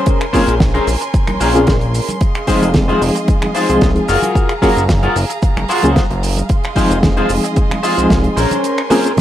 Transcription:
Already playing: C#4 G#4 A#4 C5 G#5 C6
0.06 kick, closed hi-hat, shaker
0.21 finger snap, closed hi-hat
0.33 A#3 C4 C#4 F4 G#4 A#4 C5, kick, open hi-hat, high conga, shaker
0.48 A#1, closed hi-hat, shaker
0.60 kick, snare, closed hi-hat, low conga, shaker
0.74 C#4 G#4 A#4 C5, closed hi-hat, high conga
0.87 A#1, open hi-hat, shaker
1.01 muted clean electric guitar stroke, closed hi-hat, shaker
1.13 muted clean electric guitar stroke, kick, closed hi-hat, shaker
1.27 A#1, finger snap, closed hi-hat, high conga
1.40 A#1 C#4 G#4 A#4 C5, open hi-hat, shaker
1.54 A#3 C4 C#4 F4 G#4, closed hi-hat, shaker
1.67 kick, snare, closed hi-hat, high conga, shaker
1.81 closed hi-hat
1.95 open hi-hat, shaker
2.08 muted clean electric guitar stroke, closed hi-hat, high conga, shaker
2.21 G#4 D#5 F5, kick, closed hi-hat, shaker
2.35 finger snap, closed hi-hat
2.47 F3 G#3 C4 D#4 F4 G#4 C5, kick, open hi-hat, high conga, shaker
2.62 F1, closed hi-hat, shaker
2.74 kick, snare, closed hi-hat, low conga, shaker
2.88 D#4 F4 G#4 C5, closed hi-hat, high conga
3.01 F1, open hi-hat, shaker
3.15 muted clean electric guitar stroke, closed hi-hat, shaker
3.28 muted clean electric guitar stroke, kick, closed hi-hat, shaker
3.42 finger snap, closed hi-hat, high conga
3.55 D#4 F4 G#4 C5, open hi-hat, shaker
3.69 C2 F3 G#3 C4 D#4 G#4, closed hi-hat, shaker
3.81 C2, kick, snare, closed hi-hat, high conga, shaker
3.96 closed hi-hat
4.08 F#1 F4 F#4 G#4 A#4 A#5, open hi-hat, shaker
4.22 closed hi-hat, high conga, shaker
4.35 kick, closed hi-hat, shaker
4.49 finger snap, closed hi-hat
4.62 F#3 A#3 C#4 F4 F#4 G#4 A#4, kick, open hi-hat, high conga, shaker
4.76 F#1, closed hi-hat, shaker
4.89 kick, snare, closed hi-hat, low conga, shaker
5.03 F4 F#4 G#4 A#4, closed hi-hat, high conga
5.16 F#1, open hi-hat, shaker
5.30 muted clean electric guitar stroke, closed hi-hat, shaker
5.42 muted clean electric guitar stroke, kick, closed hi-hat, shaker
5.57 F#1, finger snap, closed hi-hat, high conga
5.68 F4 F#4 G#4 C5, open hi-hat, shaker
5.83 C#2 F#3 A#3 C#4 F4 G#4, closed hi-hat, shaker
5.95 kick, snare, closed hi-hat, high conga, shaker
6.10 F#1, closed hi-hat
6.23 open hi-hat, shaker
6.37 muted clean electric guitar stroke, closed hi-hat, high conga, shaker
6.49 G#4 D#5 C6, kick, closed hi-hat, shaker
6.64 finger snap, closed hi-hat
6.75 F3 G#3 C4 D#4 F4 G#4 C5, kick, open hi-hat, high conga, shaker
6.91 F1, closed hi-hat, shaker
7.03 kick, snare, closed hi-hat, low conga, shaker
7.17 D#4 F4 G#4 C5, closed hi-hat, high conga
7.29 F1, open hi-hat, shaker
7.44 muted clean electric guitar stroke, closed hi-hat, shaker
7.56 muted clean electric guitar stroke, kick, closed hi-hat, shaker
7.71 finger snap, closed hi-hat, high conga
7.83 D#4 F4 G#4 C5, open hi-hat, shaker
7.97 C2 F3 G#3 C4 D#4 G#4, closed hi-hat, shaker
8.10 C2, kick, snare, closed hi-hat, high conga, shaker
8.24 closed hi-hat
8.37 A#1 C#4 G#4 A#4 C5 G#5, open hi-hat, shaker
8.51 closed hi-hat, high conga, shaker
8.64 closed hi-hat, shaker
8.78 finger snap, closed hi-hat
8.90 A#3 C4 C#4 F4 G#4 A#4 C5, open hi-hat, high conga, shaker
9.04 closed hi-hat, shaker
9.17 low conga

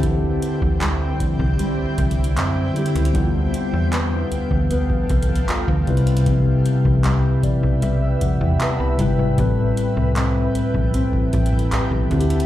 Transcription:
Already playing: D2 D3 A3 C4 E4 G4 G5
0.03 D3, kick, closed hi-hat
0.42 closed hi-hat
0.62 D2, kick
0.81 G3, clap, closed hi-hat
1.20 C2 C5, kick, closed hi-hat
1.39 C2, kick
1.59 G3, closed hi-hat
1.79 C2
1.98 C2, kick, closed hi-hat
2.11 closed hi-hat
2.24 closed hi-hat
2.37 F#2 C4, clap, closed hi-hat
2.74 D3 G3 C4 E4, closed hi-hat
2.78 G4
2.86 closed hi-hat
2.95 C#2, closed hi-hat
3.05 closed hi-hat
3.13 D2 D3 G3 B3 A4 F5, kick, closed hi-hat
3.17 E4
3.24 F4
3.54 closed hi-hat
3.73 E2
3.93 B3, clap, closed hi-hat
4.32 D2, closed hi-hat
4.51 D2, kick
4.71 B3, closed hi-hat
4.90 kick
5.09 C2, kick, closed hi-hat
5.23 closed hi-hat
5.29 kick
5.36 closed hi-hat
5.48 D2 F4, clap, closed hi-hat
5.68 D2, kick
5.86 C2 C3 G3 E4 B4 E5, closed hi-hat
5.90 B4
5.97 closed hi-hat
6.07 closed hi-hat
6.17 closed hi-hat
6.26 C3, kick, closed hi-hat
6.66 closed hi-hat
6.85 C2, kick
7.04 G3, clap, closed hi-hat
7.43 B1 D5 G5, kick, closed hi-hat
7.63 B1
7.82 B1 G3 E5, closed hi-hat
8.02 E5
8.21 E2 F#5, kick, closed hi-hat
8.41 E2 G5
8.60 B3 A5, clap, closed hi-hat
8.80 C2 B5
8.98 G1 C3 G3 E4 G5, closed hi-hat
9.02 B4
9.19 G#1
9.36 A1 A2 G3 A3 C4 A4 G5, kick, closed hi-hat
9.40 B4
9.77 closed hi-hat
9.97 C2
10.16 C4, clap, closed hi-hat
10.55 B1, closed hi-hat
10.74 B1, kick
10.94 C4, closed hi-hat
11.13 kick
11.33 A1, kick, closed hi-hat
11.46 closed hi-hat
11.53 kick
11.59 closed hi-hat
11.72 B1 G4, clap, closed hi-hat
11.91 B1, kick
12.09 D2 D3 C4 E4, closed hi-hat
12.13 F#4
12.20 G4, closed hi-hat
12.30 closed hi-hat
12.40 closed hi-hat

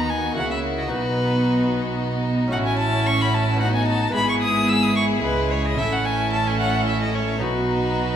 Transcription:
Already playing: D#2 D#3 B3 D#4 F#4 A#5
0.10 G#5
0.32 C#2 C#3 A#3 E4 F#4
0.36 C#3 A#3 E4 F#5
0.51 E5
0.78 D#5
0.86 B2 B3 D#4 F#4 B4
0.91 B1 B2
2.48 C#4 E4 F#4
2.52 A1 A2 C#4 E4 F#5
2.66 G#5
2.79 A5
3.07 C#6
3.21 B5
3.34 A5
3.56 B3 D#4 F#4
3.60 B3 F#5
3.75 G#5
3.88 A5
4.10 B3 E4 G#4
4.14 G#1 G#2 B5
4.29 C#6
4.42 D#6
4.69 E6
4.83 D#6
4.96 C#6
5.20 C#2 C#3 G#3 E4 G#4 B4
5.24 C#3
5.51 C#5
5.66 D#5
5.75 A1 A2 C#4 E4 A4 E5
5.79 A2
5.92 F#5
6.05 G#5
6.33 A5
6.47 G#5
6.60 F#5
6.87 E5
7.02 D#5
7.15 C#5
7.38 B1 B3 D#4 F#4
7.42 B2 B4

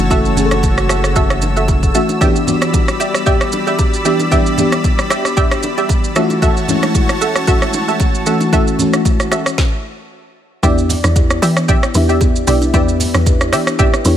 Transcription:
Already playing: F#1 E3 A3 C#4 E4 F#4 C#5 A5 E6
0.10 E3 A3 C#4 F#4 A4 E5, kick, low conga, shaker
0.25 shaker
0.36 E3 A3 C#4 G#4, low conga, shaker
0.45 A4
0.51 cross-stick, low bongo, shaker
0.63 kick, high bongo, shaker
0.78 cross-stick, shaker
0.89 F#4 A4 E5, cross-stick, high bongo, shaker
1.04 cross-stick, shaker
1.16 F#4 A4 E5, kick, low conga, shaker
1.30 cross-stick, shaker
1.42 low bongo, shaker
1.56 F#4 A4 E5, high bongo, shaker
1.68 kick, high bongo, shaker
1.83 kick, shaker
1.94 E3 A3 C#4 F#4 A4 E5, low bongo, shaker
2.09 low bongo, shaker
2.21 E3 G3 B3 D4 G4 D5 E5 B5, kick, low conga, shaker
2.36 shaker
2.47 E3 B3 D4 F#4, low conga, shaker
2.62 cross-stick, low bongo, shaker
2.74 kick, high bongo, shaker
2.88 cross-stick, shaker
3.00 G4 D5 E5, high bongo, shaker
3.14 cross-stick, shaker
3.26 G4 D5 E5, kick, low conga, shaker
3.41 cross-stick, shaker
3.52 low bongo, shaker
3.67 G4 D5 E5, high bongo, shaker
3.79 kick, high bongo, shaker
3.94 shaker
4.05 E3 B3 D4 G4 D5 E5, low bongo, shaker
4.19 low bongo, shaker
4.31 E3 B3 D4 G4 D5 E5, kick, low conga, shaker
4.46 shaker
4.58 E3 B3 D4 G4, low conga, shaker
4.72 cross-stick, low bongo, shaker
4.84 kick, high bongo, shaker
4.99 cross-stick, shaker
5.10 G4 D5 E5, cross-stick, high bongo, shaker
5.25 cross-stick, shaker
5.37 G4 D5 E5, kick, low conga, shaker
5.51 cross-stick, shaker
5.63 low bongo, shaker
5.78 G4 D5 E5, high bongo, shaker
5.89 kick, high bongo, shaker
6.04 shaker
6.15 E3 A3 C#4 F4 F#4 A4 C#5 E5 A5, cross-stick, low bongo, shaker
6.24 F#4
6.30 low bongo, shaker
6.42 F#4 A4 E5, kick, low conga, shaker
6.57 shaker
6.68 E3 G#3 C#4 E4, low conga, shaker
6.75 A3
6.83 cross-stick, low bongo, shaker
6.95 kick, high bongo, shaker
7.09 cross-stick, shaker
7.21 F#4 A4 E5, high bongo, shaker
7.36 cross-stick, shaker
7.47 F#4 A4 E5, kick, low conga, shaker
7.62 cross-stick, shaker
7.73 low bongo, shaker
7.88 F#4 A4 E5, high bongo, shaker
8.00 kick, high bongo, shaker
8.15 shaker
8.26 E3 A3 C#4 F#4 A4 E5, low bongo, shaker
8.41 low bongo, shaker
8.52 E3 A3 C#4 F#4 A4 E5, kick, low conga, shaker
8.68 shaker
8.79 E3 A3 C#4 F#4, low conga, shaker
8.93 cross-stick, low bongo, shaker
9.05 kick, high bongo, shaker
9.20 cross-stick, shaker
9.31 F#4 A4 E5, cross-stick, high bongo, shaker
9.46 cross-stick, shaker
9.58 kick, snare
10.63 E2 B3 D4 E4 G4 D5 E5, kick, low conga, shaker
10.78 shaker
10.89 open hi-hat, low conga, shaker
11.04 E2, cross-stick, low bongo, shaker
11.16 kick, high bongo, shaker
11.30 cross-stick, shaker
11.42 E3 G4 D5 E5, open hi-hat, high bongo, shaker
11.57 cross-stick, shaker
11.68 G4 D5 E5, kick, low conga, shaker
11.83 cross-stick, shaker
11.94 E2 B3 D4 E4 G4 E5, open hi-hat, low bongo, shaker
12.09 G4 D5 E5, high bongo, shaker
12.21 kick, high bongo, shaker
12.36 shaker
12.47 B1 B3 D4 E4 G4 D5 E5, open hi-hat, shaker
12.62 low bongo, shaker
12.73 E2 B3 D4 E4 G4 B4 D5 E5, kick, low conga, shaker
12.89 shaker
13.00 open hi-hat, low conga, shaker
13.14 E2, cross-stick, low bongo, shaker
13.26 kick, high bongo, shaker
13.41 cross-stick, shaker
13.53 E3 G4 D5 E5, cross-stick, open hi-hat, high bongo, shaker
13.67 cross-stick, shaker
13.79 G4 D5 E5, kick, low conga, shaker
13.94 cross-stick, shaker
14.05 E2 B3 D4 E4 G4 C#5, open hi-hat, low bongo, shaker

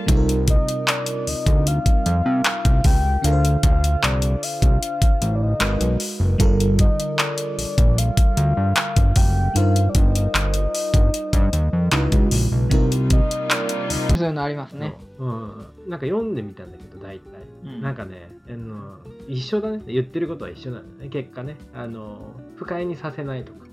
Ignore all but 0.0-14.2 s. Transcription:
Already playing: F4 A4
0.06 C2 C3 G3 C4 D#4 F4 A4, kick, closed hi-hat
0.17 A#4
0.29 closed hi-hat
0.48 D#5, kick, closed hi-hat
0.68 closed hi-hat
0.88 D5, clap, closed hi-hat
1.06 closed hi-hat
1.27 D2 D#5, open hi-hat
1.47 D2, kick, closed hi-hat
1.67 F5, closed hi-hat
1.86 kick, closed hi-hat
2.06 F2, closed hi-hat
2.26 C3
2.44 clap, closed hi-hat
2.65 C2, kick, closed hi-hat
2.84 C#2 G5, kick, open hi-hat
3.22 D2 D3 D4 F4 A4 A#4 F5, closed hi-hat
3.32 C5
3.45 closed hi-hat
3.63 D2 F5, kick, closed hi-hat
3.84 closed hi-hat
4.03 C2 D5, clap, closed hi-hat
4.22 closed hi-hat
4.43 F5, open hi-hat
4.62 C2, kick, closed hi-hat
4.83 closed hi-hat
5.02 kick, closed hi-hat
5.21 A1, closed hi-hat
5.35 D5
5.42 D#5
5.60 G#1 G#3 D#4 F#4 A#4 B4, clap, closed hi-hat
5.81 B1, closed hi-hat
6.00 open hi-hat
6.20 F#1
6.38 G1 D3 G3 F4 A4 A#4, kick, closed hi-hat
6.60 closed hi-hat
6.79 D#5, kick, closed hi-hat
7.00 closed hi-hat
7.19 D5, clap, closed hi-hat
7.38 closed hi-hat
7.58 A#1, open hi-hat
7.78 A#1, kick, closed hi-hat
7.98 F5, closed hi-hat
8.17 kick, closed hi-hat
8.37 D2, closed hi-hat
8.57 G2
8.76 clap, closed hi-hat
8.96 G1, kick, closed hi-hat
9.16 F#1 G5, kick, open hi-hat
9.54 G1 G3 D#4 F4 A#4 C5 F5, closed hi-hat
9.76 closed hi-hat
9.89 D5
9.95 G1 D#5, kick, closed hi-hat
10.15 closed hi-hat
10.35 G1, clap, closed hi-hat
10.54 closed hi-hat
10.75 open hi-hat
10.94 G1, kick, closed hi-hat
11.14 closed hi-hat
11.33 G2, kick, closed hi-hat
11.53 D#2, closed hi-hat
11.73 F2
11.91 C#2 C#3 G#3 D#4 E4 F#4 B4, clap, closed hi-hat
12.12 C#2, kick, closed hi-hat
12.31 A#1, open hi-hat
12.52 B1
12.70 C2 C3 G3 A#3 C4 D#4 F4 A#4, kick, closed hi-hat
12.92 closed hi-hat
13.10 D#5, kick, closed hi-hat
13.31 closed hi-hat
13.51 D5, clap, closed hi-hat
13.69 closed hi-hat
13.90 D2 D#5, open hi-hat
14.09 D2, kick, closed hi-hat

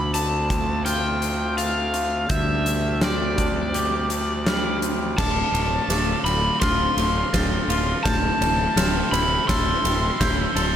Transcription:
Already playing: D2 D3 A3 C4 F4 B5 D6
0.13 A3 A5 D6, closed hi-hat
0.50 C4, kick, closed hi-hat
0.85 F4 G5 F6, closed hi-hat
1.22 C4, closed hi-hat
1.58 D3 F5 A6, closed hi-hat
1.93 A3, closed hi-hat
2.29 D2 G2 G3 C4 G4 E5 G6, kick, closed hi-hat
2.66 closed hi-hat
3.01 C4 D5 F6, snare, closed hi-hat
3.38 D4, kick, closed hi-hat
3.74 G4 D6, closed hi-hat
4.10 D4, closed hi-hat
4.46 G3 F6, snare, closed hi-hat
4.82 C4, closed hi-hat
5.16 D1 D2 D3 A3 C4 F4 A5 D6, kick, snare, crash
5.52 D1 A2, ride
5.88 D1 A3 D6, snare, ride
6.24 D1 C4 B5, ride
6.60 D1 F4 C6 F6, kick, snare, ride
6.97 D1 A3, ride
7.33 D1 C4 A6, kick, snare, ride
7.68 D1 F4, ride
8.03 D1 A2 C3 E3 E4 A5 G6, kick, snare, ride
8.41 D1 E3, ride
8.76 D1 C4 F6, snare, ride
9.12 D1 E4 B5, ride
9.48 D1 A4 C6 E6, kick, snare, ride
9.84 D1 C4, ride
10.20 D1 E4 G6, kick, snare, ride
10.55 D1 A4, ride

